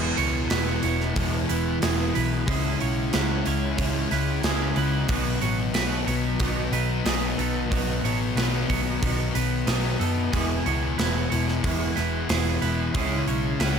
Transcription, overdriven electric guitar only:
Already playing: E3 G#3 B3 E4
0.17 G#3 B3 E4
0.51 E3 G#3 B3 E4
0.83 G#3 B3 E4
1.16 E3 G#3 B3 E4
1.49 G#3 B3 E4
1.82 E3 G#3 B3 E4
2.14 G#3 B3 E4
2.45 C#3 G#3 C#4 E4
2.77 G#3 C#4 E4
3.11 C#3 G#3 C#4 E4
3.44 G#3 C#4 E4
3.76 C#3 G#3 C#4 E4
4.09 G#3 C#4 E4
4.42 C#3 G#3 C#4 E4
4.75 G#3 C#4 E4
5.08 B2 D#3 F#3 B3 D#4
5.40 F#3 B3 D#4
5.73 D#3 F#3 B3 D#4
6.07 F#3 B3 D#4
6.39 B2 D#3 F#3 B3 D#4
6.73 F#3 B3 D#4
7.04 D#3 F#3 B3 D#4
7.38 F#3 B3 D#4
7.71 B2 D#3 F#3 B3 D#4
8.03 F#3 B3 D#4
8.36 D#3 F#3 B3 D#4
8.69 F#3 B3 D#4
9.01 B2 D#3 F#3 B3 D#4
9.34 F#3 B3 D#4
9.67 D#3 F#3 B3 D#4
10.00 F#3 B3 D#4
10.33 E3 G#3 B3 E4
10.67 G#3 B3 E4
10.99 E3 G#3 B3 E4
11.32 G#3 B3 E4
11.63 E3 G#3 B3 E4
11.97 G#3 B3 E4
12.29 E3 G#3 B3 E4
12.63 G#3 B3 E4
12.94 C#3 G#3 C#4 E4
13.27 G#3 C#4 E4
13.59 C#3 G#3 C#4 E4

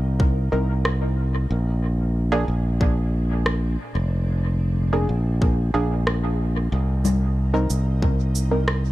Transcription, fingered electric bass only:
Already playing: C2
0.53 C2
1.51 A#1
2.48 A#1
3.95 F1
5.09 A#1
5.74 A#1
6.72 C2
7.70 C2

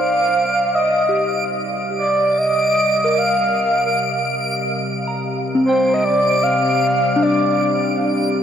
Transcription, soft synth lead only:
Already playing: F5
0.75 D#5
1.99 D5
2.38 D#5
3.18 F5
5.65 C5
5.94 D#5
6.04 D5
6.43 F5
7.23 D5

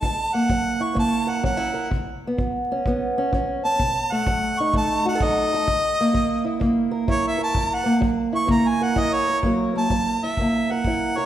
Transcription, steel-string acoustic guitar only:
0.05 F#2
0.34 A#3
0.50 F#3
0.80 E4
0.95 C#3 A#3
1.27 A#4
1.43 F#3 C#4
1.57 E4
1.74 A#4
1.91 C#3
2.27 B3
2.38 F3
2.72 C#4
2.87 G#2 B3
3.18 C#4
3.33 F3 C#4
3.65 C#4
3.79 B2
4.12 A3
4.27 F#3
4.60 D#4
4.74 F#2 A3
5.05 F#4
5.15 A4
5.22 F#3 D#4
5.54 A4
5.67 F#2
6.01 A#3
6.13 F#3
6.45 E4
6.60 C#3 A#3
6.91 A#4
7.08 F#3 E4
7.38 A#4
7.56 F#2
7.86 A#3
8.01 F#3
8.33 E4
8.47 C#3 A#3
8.81 A#4
8.96 F#3 E4
9.29 A#4
9.43 F#2 F#3 A#3 E4 A#4
9.75 A#3
9.91 F#3
10.24 E4
10.40 C#3 A#3
10.71 A#4
10.86 F#3 E4
11.18 A#4

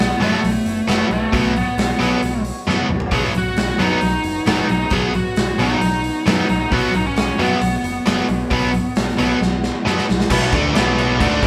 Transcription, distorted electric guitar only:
0.20 B2 F#3 B3
0.88 B2 F#3 B3
1.33 B2 F#3 B3
1.99 B2 F#3 B3
2.67 B2 F#3 B3
3.11 B2 F#3 B3
3.79 B2 F#3 B3
4.47 B2 F#3 B3
4.93 B2 F#3 B3
5.60 B2 F#3 B3
6.26 B2 F#3 B3
6.73 B2 F#3 B3
7.39 B2 F#3 B3
8.06 B2 F#3 B3
8.51 B2 F#3 B3
9.19 B2 F#3 B3
9.85 B2 F#3 B3
10.30 B2 F#3 B3
10.54 D3 A3 D4
10.75 B2 F#3 B3
11.20 D3 A3 D4

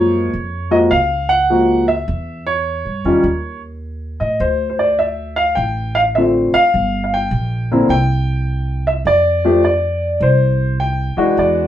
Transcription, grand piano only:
Already playing: F3 G#3 A#3 F4 C#5
0.71 F3 G#3 A#3 F#4 D#5
0.91 F5
1.29 F#5
1.50 F3 G#3 A#3 F#4
1.88 E5
2.47 C#5
3.05 D#3 G3 C#4 F4
4.20 D#5
4.40 C5
4.70 C5
4.79 D5
4.99 E5
5.36 F5
5.55 G5
5.95 F5
6.15 D3 A3 C4 F4 E5
6.54 F5
7.04 F5
7.14 G5
7.71 D3 A#3 C4 E4
7.90 G5
8.87 E5
9.07 D5
9.45 F3 A3 D4 G4
9.65 D5
10.23 C5
10.80 G5
11.17 E3 G#3 D4 F#4
11.39 D5

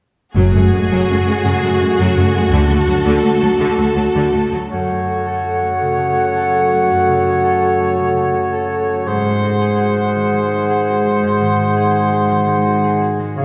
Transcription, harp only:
0.35 F#2
0.54 G#4
0.73 C#4
0.91 C#3
1.09 C#4
1.27 G#4
1.44 C#3
1.63 G#4
1.81 C#4
1.99 C#3
2.16 C#4
2.34 G#4
2.52 D3
2.69 A4
2.87 F#4
3.05 A3
3.23 F#4
3.42 A4
3.60 A3
3.78 A4
3.96 F#4
4.15 A3
4.34 F#4
4.52 A4
4.71 F#2
4.89 A3
5.08 F#4
5.26 A4
5.44 F#4
5.62 A3
5.81 C#3
5.99 A3
6.17 F#4
6.36 A4
6.54 F#4
6.72 A3
6.90 F#2
7.08 C#3
7.26 F#4
7.44 A4
7.62 F#4
7.80 A3
7.98 C#3
8.16 A3
8.34 F#4
8.53 A4
8.70 F#4
8.89 A3
9.07 G#2
9.25 G#3
9.43 F#4
9.61 G#4
9.79 F#4
9.97 G#3
10.15 D#3
10.34 G#3
10.51 F#4
10.70 G#4
10.88 F#4
11.06 G#3
11.23 G#2
11.41 D#3
11.59 F#4
11.77 G#4
11.95 F#4
12.13 G#3
12.31 D#3
12.48 G#3
12.65 F#4
12.84 G#4
13.01 F#4
13.20 G#3
13.37 C#3

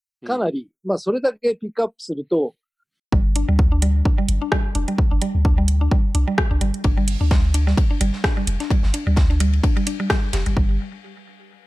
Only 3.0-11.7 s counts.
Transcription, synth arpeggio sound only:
3.13 G3
3.36 D4
3.49 G3
3.72 D4
3.82 G3
4.05 D4
4.18 G3
4.42 D4
4.52 G3
4.75 D4
4.88 G3
5.11 D4
5.22 G3
5.45 D4
5.58 G3
5.81 D4
5.91 G3
6.15 D4
6.28 G3
6.51 D4
6.61 G3
6.85 D4
6.97 G3
7.21 D4
7.31 G3
7.54 D4
7.67 G3
7.91 D4
8.01 G3
8.24 D4
8.37 G3
8.60 D4
8.71 G3
8.94 D4
9.07 G3
9.30 D4
9.40 G3
9.64 D4
9.77 G3
9.87 D4
10.00 G3
10.10 G3
10.34 G4
10.46 G3
10.57 G3

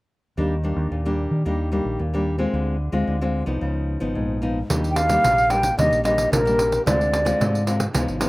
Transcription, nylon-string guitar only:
0.37 D#3 G3 A#3 D4
0.64 G3 A#3 D4
0.92 A#2
1.05 G3 A#3 D4
1.45 D#3 G3 A#3 D4
1.72 G3 A#3 D4
1.99 A#2
2.14 G3 A#3 D4
2.38 G#3 C4 F4
2.54 D3
2.92 G#3 C4 F4
3.07 D3
3.21 G#3 C4 F4
3.46 F3 B3 D#4
3.61 C#3
4.00 F3 B3 D#4
4.15 G#2
4.42 F3 B3 D#4
4.70 D#3 G3 A#3 D4
5.09 G3 A#3 D4
5.24 A#2
5.50 G3 A#3 D4
5.77 D#3 G3 A#3 D4
6.04 G3 A#3 D4
6.32 A#2
6.45 G3 A#3 D4
6.86 D3 G#3 C4 F4
7.25 G#3 C4 F4
7.40 D3
7.67 G#3 C4 F4
7.93 C#3 F3 B3 D#4
8.20 F3 B3 D#4

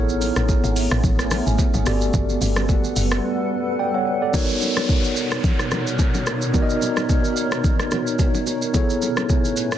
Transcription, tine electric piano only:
Already playing: B3 E4 G#4 A4 C#5
1.85 B3 F#4 G4 A4 D5
3.79 D5 G5
3.94 C#5 F#5
4.22 A4 D5
4.33 B3 D#4 F#4 A#4 C#5
6.53 B3 D#4 F#4 A#4 D5
6.62 D#5
7.92 B3 D#4 F#4 A#4 C#5
8.74 B3 E4 G#4 A4 C#5

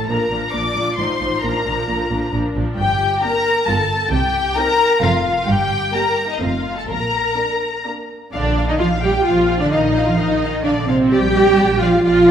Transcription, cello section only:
0.08 A#2
0.30 A#2
0.53 A#2
0.75 A#2
0.98 A2
1.21 A2
1.43 A#2
1.66 A#2
1.88 A#2
2.10 A#2
2.33 A#2
2.55 A#2
2.77 G2
3.67 G2
4.12 C3
5.02 F2
5.48 G2
6.41 F2
6.89 A#2
8.34 D3
8.68 D#3
8.80 F3
9.04 G3
9.27 F3
9.61 D3
9.72 D#3
10.07 F3
10.18 D#3
10.64 D3
10.88 C3
11.12 G3
11.81 F3
12.03 F3

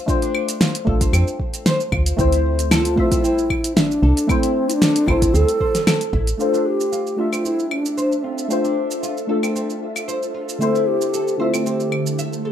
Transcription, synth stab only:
Already playing: A3 D4 F4 E5
0.06 A3 D4 F4 C5
0.85 A3 D4 F4
0.89 A4
2.16 A3 C4 E4
2.20 C5
2.96 A3 C4 E4 E5
4.27 A3 C4 E4 C5
5.06 A3 C4 E4 A4
6.37 A3 D4 F4
6.42 C5
7.17 A3 D4 F4
7.21 E5
8.48 A3 D4 F4
8.52 C5
9.27 A3 D4 F4
9.31 A4
10.59 D3 A3 C4 E4 C5
11.38 D3 A3 C4 E4 E5

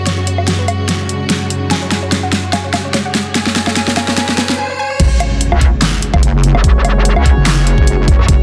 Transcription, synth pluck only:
0.07 C#5
0.18 F#4
0.27 C#5
0.38 F#4
0.48 F#4
0.59 B4
1.71 G#5
1.82 C#5
1.91 G#5
2.03 C#5
2.12 C#5
2.23 F#5
2.53 G#5
2.64 C#5
2.74 G#5
2.85 C#5
2.94 C#5
3.05 F#5
3.35 G#5
3.46 C#5
3.56 G#5
3.67 C#5
3.76 G#5
3.88 C#5
3.97 G#5
4.08 C#5
4.17 G#5
4.29 C#5
4.38 G#5
4.49 C#5
4.59 G#5
4.70 C#5
4.79 G#5
4.90 C#5

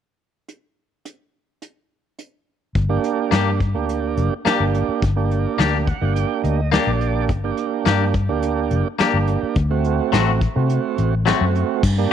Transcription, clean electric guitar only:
3.31 A#3 D4 G4
4.45 A#3 D4 G4
5.59 A#3 D4 G4
6.72 A#3 D4 G4
7.86 A#3 D4 G4
8.99 A#3 D4 G4
10.12 F#3 A3 C4 F#4
11.26 F#3 A3 C4 F#4

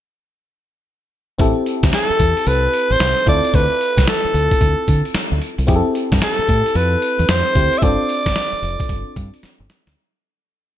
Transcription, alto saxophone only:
1.95 A4
2.48 B4
2.92 C5
3.29 D5
3.55 B4
4.09 A4
6.23 A4
6.77 B4
7.30 C5
7.78 E5
7.83 D5

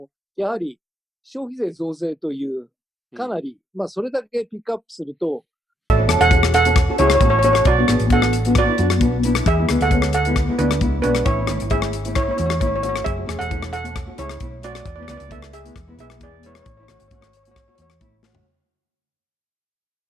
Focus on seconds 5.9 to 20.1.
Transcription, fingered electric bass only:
Already playing: A1
6.08 E1
6.20 E1
6.99 C#2
7.21 A1
7.66 B1
7.88 A1
8.00 A1
8.79 F#2
9.01 B1
9.46 E2
9.69 D2
9.80 D2
10.59 D2
10.81 C#2
11.05 B1
11.26 A1
11.49 G#1
11.62 G#1
12.39 E2
12.61 G#1
13.06 F#1
13.28 E1
13.40 E1
14.18 C#2
14.41 B1
14.85 E1
15.09 C#2
15.21 C#2
15.76 E1
15.99 B1
16.21 E1
16.66 A1
16.89 G#1
17.01 G#1
17.79 E2
18.01 A1

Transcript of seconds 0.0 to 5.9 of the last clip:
やはり消費税増税という、かなり、まあ、それだけピックアップすると、